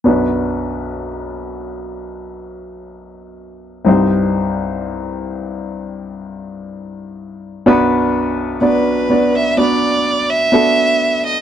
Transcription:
X:1
M:4/4
L:1/16
Q:1/4=63
K:Bphr
V:1 name="Violin"
z16 | z16 | z4 B3 e d3 e4 _e |]
V:2 name="Grand piano"
[B,DFB]16 | [C_EGc]16 | [B,DFB]4 [B,DFd]2 [B,DFd]2 [B,DFB]4 [B,DFA]4 |]
V:3 name="Grand piano" clef=bass
[B,,,F,,]16 | [C,,G,,]16 | [B,,,F,,]16 |]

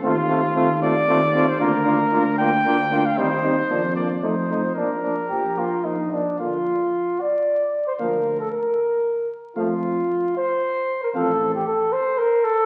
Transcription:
X:1
M:3/4
L:1/16
Q:1/4=114
K:Bb
V:1 name="Trumpet"
F6 d4- d c | B6 g4- g f | c6 d2 c4 | B8 z4 |
f2 z8 z2 | f2 z8 z2 | f2 z8 z2 | f2 z8 z2 |]
V:2 name="Flugelhorn"
F2 F2 F2 F2 F2 F2 | F2 F2 F2 F2 F2 F2 | E2 E2 D2 D2 E2 E2 | D2 D2 G2 F2 E2 D2 |
F6 d4- d c | B3 A B6 z2 | F6 c4- c B | A3 G A2 c2 B2 A2 |]
V:3 name="French horn"
C2 C2 C2 C2 C2 C2 | D2 D2 D2 D2 D2 D2 | C2 C2 B,2 B,2 A,2 A,2 | B,2 B,2 B,2 B,2 B,2 B,2 |
B,2 z8 z2 | B,2 z8 z2 | A,2 z8 z2 | C2 z8 z2 |]
V:4 name="Trombone" clef=bass
A,2 A,2 A,2 A,2 A,2 A,2 | B,2 B,2 B,2 B,2 B,2 B,2 | G,2 G,2 F,2 F,2 F,2 F,2 | F,2 F,2 F,2 F,2 F,2 F,2 |
D,2 z8 z2 | F,2 z8 z2 | F,2 z8 z2 | F,2 z8 z2 |]
V:5 name="Tuba" clef=bass
E,,4 E,,4 E,,4 | D,,4 D,,4 D,,4 | E,,4 F,,4 F,,4 | B,,,4 B,,,4 B,,,4 |
B,,,4 z8 | D,,4 z8 | F,,4 z8 | A,,,4 z8 |]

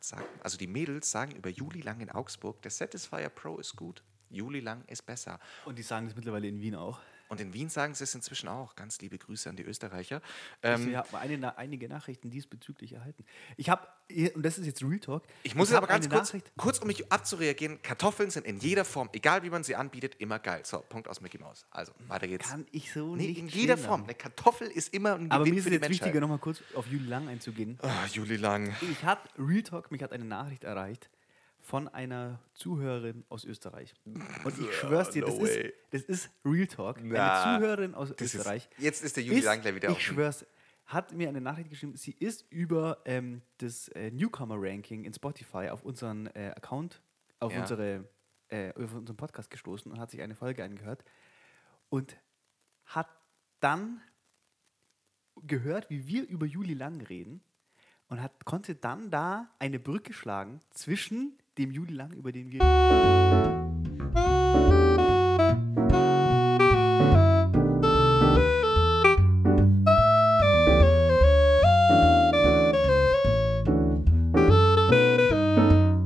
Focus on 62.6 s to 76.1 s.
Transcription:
X:1
M:3/4
L:1/16
Q:"Swing" 1/4=147
K:D
V:1 name="Alto saxophone"
F8- F2 z2 | z2 F6 G2 F2- | F2 E2 z4 F4- | F2 G2 F4 E2 z2 |
z2 A6 B2 A2- | A2 G2 z6 e2- | e4 d4 c2 =c2 | c4 =f6 d2- |
d2 c2 =c2 ^c4- c z | z6 G2 A2 A2 | B2 B2 ^D6 z2 |]
V:2 name="Grand piano"
z2 [A,CEF]4 [A,CEA]2 z4 | z6 [A,CDEF]6 | z6 [F,^A,CEF]6 | z6 [D,A,B,CF]2 z4 |
[^D,A,B,=DG]6 [^D,A,B,=DG]2 z4 | z6 [G,A,B,DF]2 z4 | z6 [E,A,B,CG]2 z4 | z6 [E,A,CDF]6 |
[E,A,CDF]2 z8 z2 | [E,A,CDF]2 z4 [E,A,CDF]2 z4 | [A,B,C^DF]2 z4 [A,B,CDA]2 z4 |]
V:3 name="Upright bass" clef=bass
D,,4 F,,4 E,,4 | (3D,,2 C,,2 A,,,2 C,,4 E,,4 | F,,4 ^A,,4 C,4 | B,,4 A,,4 F,,4 |
B,,,4 =C,,4 D,,4 | E,,4 F,,4 G,,4 | A,,4 (3G,,2 E,,2 C,,2 E,,4 | D,,4 F,,4 E,,4 |
D,,4 C,,2 z2 A,,,4 | D,,4 E,,4 F,,4 | B,,4 G,,4 F,,4 |]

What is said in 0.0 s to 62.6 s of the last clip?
sagen also die Mädels sagen über Juli Lang in Augsburg, der Satisfier Pro ist gut, Juli Lang ist besser. Und die sagen das mittlerweile in Wien auch. Und in Wien sagen sie es inzwischen auch. Ganz liebe Grüße an die Österreicher. Ähm, ich habe eine, einige Nachrichten diesbezüglich erhalten. Ich habe, und das ist jetzt Real Talk. ich muss jetzt hab aber ganz kurz, Nachricht- kurz, um mich abzureagieren, Kartoffeln sind in jeder Form, egal wie man sie anbietet, immer geil. So, Punkt aus Mickey Maus. Also, weiter geht's. Kann ich so nee, nicht in jeder. Form. Eine Kartoffel ist immer ein Gewinn Aber mir ist es jetzt wichtiger, Menschheit. nochmal kurz auf Juli Lang einzugehen. Ah, Juli Lang. Ich habe Real Talk, mich hat eine Nachricht erreicht von einer Zuhörerin aus Österreich. Und ich schwör's dir, das, no ist, das ist Real Talk. Na, eine Zuhörerin aus ist- Österreich. jetzt ist der Juli Lang gleich wieder auf Ich schwör's, hat mir eine Nachricht geschrieben, sie ist über ähm, das äh, Newcomer-Ranking in Spotify auf unseren äh, Account, auf, Ja. unsere, äh, auf unseren Podcast gestoßen und hat sich eine Folge angehört und hat dann gehört, wie wir über Juli Lang reden und hat, konnte dann da eine Brücke schlagen zwischen dem Juli Lang, über den wir